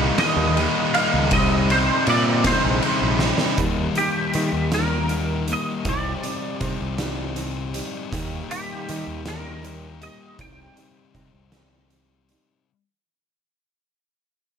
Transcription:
Already playing: distorted electric guitar D#3 G3 A#3 D#4, tonewheel organ D#4 G4 A#4 G5
0.18 distorted electric guitar G3 A#3 D#4, clean electric guitar D#5, snare, ride
0.23 distorted electric guitar D#3
0.37 picked electric bass D#2
0.57 distorted electric guitar D#3 G3, ride
0.61 distorted electric guitar A#3 D#4
0.93 distorted electric guitar D#4, clean electric guitar F5, ride
0.97 distorted electric guitar G3 A#3 D#4
1.14 picked electric bass C#2
1.31 picked electric bass C2, distorted electric guitar C3 G3, tonewheel organ D#4 C5 G5, clean electric guitar D#5, kick, ride
1.35 distorted electric guitar C4 D#4
1.70 distorted electric guitar G3 C4 D#4, clean electric guitar C5, ride
2.06 picked electric bass A#2, distorted electric guitar C3 G3 C4 D#4, clean electric guitar D5, ride
2.44 distorted electric guitar G3 C4 D#4, clean electric guitar C5, kick, snare, ride
2.49 distorted electric guitar C3
2.65 picked electric bass A#1
2.82 distorted electric guitar C3, ride
2.87 distorted electric guitar G3 C4 D#4
3.02 picked electric bass A#1
3.19 distorted electric guitar D#4, snare
3.25 distorted electric guitar G3 C4
3.38 snare
3.58 picked electric bass D#2, distorted electric guitar D#3, steel-string acoustic guitar G3 A#3, kick, closed hi-hat
3.63 distorted electric guitar G3 A#3 D#4
3.95 distorted electric guitar D#4, clean electric guitar G4, closed hi-hat
4.00 distorted electric guitar G3 A#3
4.34 picked electric bass D#3, distorted electric guitar D#3 G3 A#3, closed hi-hat
4.38 distorted electric guitar D#4
4.53 picked electric bass D#2
4.72 distorted electric guitar G3 A#3 D#4, clean electric guitar A#4, snare, closed hi-hat
4.77 distorted electric guitar D#3
5.08 steel-string acoustic guitar D#3 G3 A#3 D#4, closed hi-hat
5.48 distorted electric guitar A#3 D#4, closed hi-hat
5.52 distorted electric guitar G3, clean electric guitar D#5
5.85 picked electric bass C2, distorted electric guitar C3 G3 C4 D#4, steel-string acoustic guitar G4 D5, clean electric guitar D5, kick, closed hi-hat
6.23 distorted electric guitar C4 D#4, steel-string acoustic guitar G4 D5, closed hi-hat
6.28 distorted electric guitar G3
6.61 picked electric bass C3, distorted electric guitar C3 G3 C4 D#4, steel-string acoustic guitar G4 D5, kick, closed hi-hat
6.81 picked electric bass C2
6.98 distorted electric guitar G3 C4 D#4, steel-string acoustic guitar G4 D5, snare, closed hi-hat
7.03 distorted electric guitar C3
7.35 steel-string acoustic guitar C4 D#4 G4 D5, closed hi-hat
7.73 distorted electric guitar G3 C4 D#4, steel-string acoustic guitar G4 D5, closed hi-hat
8.13 picked electric bass D#2, distorted electric guitar D#3 G3 A#3 D#4, steel-string acoustic guitar G4, kick, closed hi-hat
8.49 distorted electric guitar G3 A#3 D#4, steel-string acoustic guitar G4, clean electric guitar G4, closed hi-hat
8.88 distorted electric guitar D#3 G3 A#3 D#4, picked electric bass D#3, steel-string acoustic guitar G4, closed hi-hat
9.07 picked electric bass D#2
9.25 distorted electric guitar D#3 G3 A#3 D#4, steel-string acoustic guitar G4, clean electric guitar A#4, snare, closed hi-hat
9.62 steel-string acoustic guitar G3 A#3 D#4 G4, closed hi-hat
10.01 distorted electric guitar G3 A#3 D#4, steel-string acoustic guitar G4, clean electric guitar D#5, closed hi-hat
10.39 picked electric bass C2, distorted electric guitar C3 G3 C4 D#4, steel-string acoustic guitar G4 D5, clean electric guitar G5, kick, closed hi-hat
10.76 distorted electric guitar C4 D#4, steel-string acoustic guitar G4 D5, closed hi-hat
10.80 distorted electric guitar G3
11.14 picked electric bass C3, distorted electric guitar C3 G3, steel-string acoustic guitar C4 G4 D5, kick, closed hi-hat
11.18 distorted electric guitar C4 D#4
11.34 picked electric bass C2
11.52 distorted electric guitar C4 D#4, steel-string acoustic guitar G4 D5, snare, closed hi-hat
11.57 distorted electric guitar C3 G3
11.90 steel-string acoustic guitar C4 D#4 G4 D5, closed hi-hat
12.29 distorted electric guitar C4 D#4, steel-string acoustic guitar G4 D5, closed hi-hat
12.34 distorted electric guitar G3

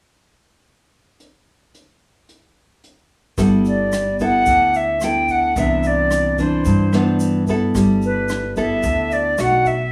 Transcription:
1.20 closed hi-hat
1.75 closed hi-hat
2.29 closed hi-hat
2.84 closed hi-hat
3.38 upright bass G1, nylon-string guitar G3 B3 E4 A4, kick, cross-stick, closed hi-hat, shaker
3.65 flute D5, closed hi-hat, shaker
3.92 cross-stick, closed hi-hat, shaker
4.19 nylon-string guitar B3 E4 A4, flute F#5, kick, closed hi-hat, shaker
4.46 upright bass D2, nylon-string guitar D3, kick, closed hi-hat, shaker
4.74 flute E5, closed hi-hat, shaker
5.01 nylon-string guitar B3 E4 A4, flute G5, cross-stick, closed hi-hat, shaker
5.28 flute F#5, kick, closed hi-hat, shaker
5.56 upright bass C2, nylon-string guitar C3 E3 B3 D4, flute E5, kick, closed hi-hat, shaker
5.83 flute D5, closed hi-hat, shaker
6.11 cross-stick, closed hi-hat, shaker
6.38 nylon-string guitar E3 D4, flute C5, kick, closed hi-hat, shaker
6.65 upright bass G2, nylon-string guitar G2, kick, closed hi-hat, shaker
6.93 nylon-string guitar E3 B3 D4, cross-stick, shaker
7.20 closed hi-hat, shaker
7.47 nylon-string guitar B3 E4 A4, kick, closed hi-hat, shaker
7.75 upright bass G1, nylon-string guitar G3, kick, cross-stick, closed hi-hat, shaker
8.02 flute B4, closed hi-hat, shaker
8.29 cross-stick, closed hi-hat, shaker
8.57 nylon-string guitar B3 E4 A4, flute E5, kick, closed hi-hat, shaker
8.83 upright bass D2, nylon-string guitar D3, kick, closed hi-hat, shaker
9.11 flute D5, closed hi-hat, shaker
9.38 upright bass B1, nylon-string guitar A3 D#4 F#4, flute F#5, cross-stick, closed hi-hat, shaker
9.65 flute E5, kick, closed hi-hat, shaker

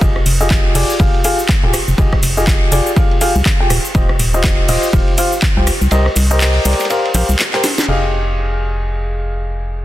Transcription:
0.01 fm bass F1, upright piano F4 G4 G#4 D#5, kick, ride, shaker
0.16 cross-stick
0.26 fm bass F1, open hi-hat, ride, shaker
0.40 upright piano F4 G4 G#4 D#5, shaker
0.50 kick, snare, clap, ride, shaker
0.75 fm bass F1, upright piano F4 G4 G#4 D5, open hi-hat, shaker
0.90 shaker
0.99 fm bass F1, upright piano F4 G4 G#4 F5, kick, ride, shaker
1.14 ride
1.24 upright piano F4 G4 G#4 F5, open hi-hat, ride, shaker
1.39 shaker
1.49 kick, snare, clap, ride, shaker
1.63 fm bass D#1, upright piano F4 G4 G#4 G5
1.74 cross-stick, open hi-hat, ride, shaker
1.88 fm bass F1, shaker
1.98 fm bass F1, upright piano F4 G4 G#4 D#5, kick, ride, shaker
2.12 kick, cross-stick, snare
2.23 fm bass F1, open hi-hat, ride, shaker
2.37 upright piano F4 G4 G#4 D#5, shaker
2.47 kick, snare, clap, ride, shaker
2.72 fm bass F1, upright piano F4 G4 G#4 D5, open hi-hat, ride, shaker
2.86 shaker
2.96 upright piano F4 G4 G#4 F5, kick, ride, shaker
3.11 ride
3.21 upright piano F4 G4 G#4 F5, open hi-hat, ride, shaker
3.36 fm bass C2, shaker
3.46 kick, snare, clap, ride, shaker
3.60 upright piano F4 G4 G#4 G5
3.70 fm bass D#1, cross-stick, open hi-hat, ride, shaker
3.85 shaker
3.95 fm bass D#1, upright piano F4 G4 C5 D#5, kick, ride, shaker
4.09 cross-stick
4.19 fm bass D#1, open hi-hat, ride, shaker
4.34 upright piano F4 G4 C5 D#5, shaker
4.44 kick, snare, clap, ride, shaker
4.69 fm bass D#1, upright piano F4 G4 C5 D#5, open hi-hat, shaker
4.83 shaker
4.93 fm bass D#1, upright piano F4 G4 C5 F5, kick, ride, shaker
5.08 ride
5.18 upright piano F4 G4 C5 F5, open hi-hat, ride, shaker
5.32 shaker
5.42 kick, snare, clap, ride, shaker
5.57 fm bass C2, upright piano F4 G4 C5 G5
5.67 cross-stick, open hi-hat, ride, shaker
5.81 fm bass C2, shaker
5.91 fm bass C2, upright piano G4 A#4 C5 D#5, ride, shaker
6.06 cross-stick, snare
6.16 fm bass C2, snare, open hi-hat, ride, shaker
6.31 upright piano G4 A#4 C5 D#5, shaker
6.41 clap, open hi-hat, shaker
6.65 fm bass C2, upright piano G4 A#4 C5 D5, snare, open hi-hat, ride, shaker
6.72 snare, ride
6.79 snare, ride, shaker
6.85 snare, ride
6.90 upright piano G4 A#4 C5 F5, ride, shaker
7.05 ride
7.14 fm bass A#1, upright piano G4 A#4 C5 F5, snare, open hi-hat, ride, shaker
7.29 fm bass C2, shaker
7.39 snare, clap, ride, shaker
7.54 upright piano G4 A#4 C5 G5, snare, clap, ride
7.63 snare, open hi-hat, ride, shaker
7.78 snare, shaker
7.88 fm bass F1, upright piano G4 G#4 D#5 F5

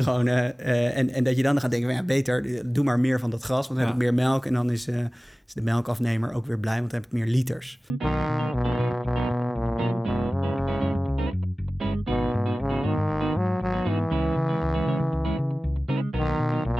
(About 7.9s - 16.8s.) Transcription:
8.00 fingered electric bass B1, trombone D#3, clean electric guitar F#3 B3 D#4 A#4
8.27 fingered electric bass B2, muted clean electric guitar stroke
8.39 clean electric guitar F#3 B3 D#4 A#4
8.52 fingered electric bass B1, trombone B2, muted clean electric guitar stroke
8.64 clean electric guitar F#3 B3 D#4 A#4
8.77 fingered electric bass B2, clean electric guitar F#3 B3 D#4 B4
8.90 fingered electric bass B2, muted clean electric guitar stroke
9.03 fingered electric bass B1, trombone B2, muted clean electric guitar stroke
9.16 clean electric guitar F#3 B3 D#4 A#4
9.29 fingered electric bass B2, muted clean electric guitar stroke
9.41 muted clean electric guitar stroke
9.55 fingered electric bass B1, trombone A#2
9.66 muted clean electric guitar stroke
9.78 fingered electric bass B2, clean electric guitar F#3 B3 D#4 A#4
9.92 muted clean electric guitar stroke
10.05 fingered electric bass F#1, trombone B2, clean electric guitar G#3 C#4 E4 B4
10.30 fingered electric bass F#2, trombone C#3, muted clean electric guitar stroke
10.43 clean electric guitar G#3 C#4 E4 B4
10.55 fingered electric bass F#1, muted clean electric guitar stroke
10.68 clean electric guitar G#3 C#4 E4 B4
10.80 fingered electric bass F#2, clean electric guitar G#3 C#4 E4 C#5
10.93 fingered electric bass F#2, muted clean electric guitar stroke
11.05 fingered electric bass C#2, muted clean electric guitar stroke
11.18 clean electric guitar G#3 C#4 E4 B4
11.30 fingered electric bass F#2, muted clean electric guitar stroke
11.43 muted clean electric guitar stroke
11.58 fingered electric bass F#1
11.68 muted clean electric guitar stroke
11.80 fingered electric bass G1, clean electric guitar G#3 C#4 E4 B4
11.94 muted clean electric guitar stroke
12.06 fingered electric bass G#1, trombone B2, clean electric guitar B3 D#4 F#4 B4
12.32 fingered electric bass G#2, muted clean electric guitar stroke
12.46 clean electric guitar B3 D#4 F#4 B4
12.57 fingered electric bass G#1, trombone C#3, muted clean electric guitar stroke
12.69 clean electric guitar B3 D#4 F#4 B4
12.83 fingered electric bass G#2, trombone D#3, clean electric guitar B3 D#4 F#4 C#5
12.95 fingered electric bass G#2, muted clean electric guitar stroke
13.08 fingered electric bass G#1, muted clean electric guitar stroke
13.21 clean electric guitar B3 D#4 F#4 B4
13.34 fingered electric bass G#2, trombone F#3, muted clean electric guitar stroke
13.46 muted clean electric guitar stroke
13.59 fingered electric bass G#1, trombone F#3, muted clean electric guitar stroke
13.73 clean electric guitar B3 D#4 F#4 B4
13.85 fingered electric bass G#2, clean electric guitar B3 D#4 F#4 B4
13.89 trombone E3
13.99 muted clean electric guitar stroke
14.10 fingered electric bass C#2, clean electric guitar G#3 C#4 E4 B4
14.36 fingered electric bass C#3
14.49 clean electric guitar G#3 C#4 E4 B4
14.61 fingered electric bass C#2, muted clean electric guitar stroke
14.74 clean electric guitar G#3 C#4 E4 B4
14.87 fingered electric bass C#3, clean electric guitar G#3 C#4 E4 C#5
14.99 fingered electric bass C#3, muted clean electric guitar stroke
15.12 fingered electric bass C#2, muted clean electric guitar stroke
15.25 clean electric guitar G#3 C#4 E4 B4
15.37 fingered electric bass C#3, muted clean electric guitar stroke
15.51 muted clean electric guitar stroke
15.64 fingered electric bass C#2
15.76 muted clean electric guitar stroke
15.88 fingered electric bass C#3, clean electric guitar G#3 C#4 E4 B4
16.01 muted clean electric guitar stroke
16.13 fingered electric bass B1, trombone D#3, clean electric guitar F#3 B3 D#4 A#4
16.39 fingered electric bass B2, muted clean electric guitar stroke
16.52 clean electric guitar F#3 B3 D#4 A#4
16.64 fingered electric bass B1, trombone B2, muted clean electric guitar stroke

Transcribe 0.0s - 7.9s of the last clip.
Gewoon, en, en dat je dan gaat denken van ja, beter, doe maar meer van dat gras, want dan heb ik meer melk en dan is, is de melkafnemer ook weer blij, want dan heb ik meer liters.